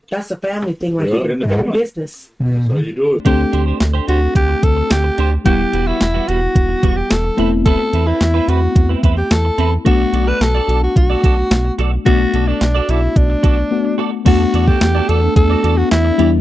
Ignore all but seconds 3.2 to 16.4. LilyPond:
<<
  \new Staff \with { instrumentName = "Clean electric guitar" } { \time 4/4 \key b \phrygian \tempo 4 = 109 <d' g' c''>16 r16 <d' g' c''>16 <d' g' c''>16 r16 <d' g' c''>16 <d' g' c''>16 r4. r16 <d' g' c''>16 r16 | <g b fis'>16 r16 <g b fis'>16 <g b fis'>16 r16 <g b fis'>16 <g b fis'>16 r8. <g b fis'>16 r8. <c' e' b'>16 r16 | <c' e' b'>16 r16 <c' e' b'>16 <c' e' b'>16 r16 <c' e' b'>16 <c' e' b'>16 r8 <c' e' b'>16 <c' e' b'>16 r8. <c' e' b'>16 r16 | <fis' a' d''>16 r16 <fis' a' d''>16 <fis' a' d''>16 r16 <fis' a' d''>16 <fis' a' d''>16 r8 <fis' a' d''>16 <fis' a' d''>16 r8. <fis' a' d''>16 r16 |
<fis' a' d''>16 r16 <fis' a' d''>16 <fis' a' d''>16 r16 <fis' a' d''>16 <fis' a' d''>16 r8. <fis' a' d''>16 r8. <fis' a' d''>16 r16 | <fis' a' d''>16 r16 <fis' a' d''>16 <fis' a' d''>16 r16 <fis' a' d''>16 <fis' a' d''>16 r8 <fis' a' d''>16 <fis' a' d''>16 r8. <e' g' d''>16 r16 | }
  \new Staff \with { instrumentName = "Alto saxophone" } { \time 4/4 \key b \phrygian g'8. r8. fis'8 g'8 a'8 g'8. r16 | g'8. e'8. fis'4~ fis'16 g'16 a'8. r16 | a'8. e'8. fis'8. r8 g'16 a'8. r16 | fis'8. b'16 a'8. fis'16 fis'4. r8 |
fis'8. d'8. e'8 d'4. r8 | fis'8. g'8. a'8 a'8. fis'16 e'8. r16 | }
  \new Staff \with { instrumentName = "FM electric piano" } { \time 4/4 \key b \phrygian <a c' d' a'>1 | <g b e' fis''>2.~ <g b e' fis''>8 <a b c' e'>8~ | <a b c' e'>2.~ <a b c' e'>8 r8 | <a b d' fis'>1 |
<a b d' fis'>2. <a b d' fis'>4 | <a b d' fis''>2.~ <a b d' fis''>8 <g b d' e'>8 | }
  \new Staff \with { instrumentName = "String machine" } { \time 4/4 \key b \phrygian r1 | r1 | r1 | r1 |
r1 | <a b d'>2.~ <a b d'>8 <e g b>8 | }
  \new Staff \with { instrumentName = "Analog synth bass" } { \clef bass \time 4/4 \key b \phrygian d,8 d,8 d,8 d,8 d,8 d,8 d,8 d,8 | e,,8 e,,8 e,,8 e,,8 e,,8 e,,8 e,,8 e,,8~ | e,,8 e,8 e,8 e,8 e,8 e,8 e,8 e,8 | b,,8 b,,8 b,,8 b,,8 b,,8 b,,8 b,,8 b,,8 |
b,,8 b,,8 b,,8 b,,8 b,,8 b,,8 r4 | e,8 e,8 e,8 e,8 e,8 e,8 e,8 e,8 | }
  \new DrumStaff \with { instrumentName = "Drums" } \drummode { \time 4/4 <hh bd>8 hh8 <hh sn>8 hh8 <hh bd>8 <hh bd>8 <hh sn>8 hh8 | <hh bd>8 hh8 <hh sn>8 hh8 <hh bd>8 <hh bd>8 <hh sn>8 hh8 | <hh bd>8 hh8 <hh sn>8 hh8 <hh bd>8 <hh bd>8 <hh sn>8 hh8 | <hh bd>8 hh8 <hh sn>8 hh8 <hh bd>8 <hh bd>8 <hh sn>8 hh8 |
<hh bd>8 hh8 <hh sn>8 hh8 <hh bd>8 <hh bd>8 r4 | <cymc hh bd>8 hh16 bd16 <hh sn>8 hh8 <hh bd>8 hh8 <hh sn>8 hh8 | }
>>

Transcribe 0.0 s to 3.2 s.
That's the family thing right Yeah. here. In the Family family. business. That's how you do it.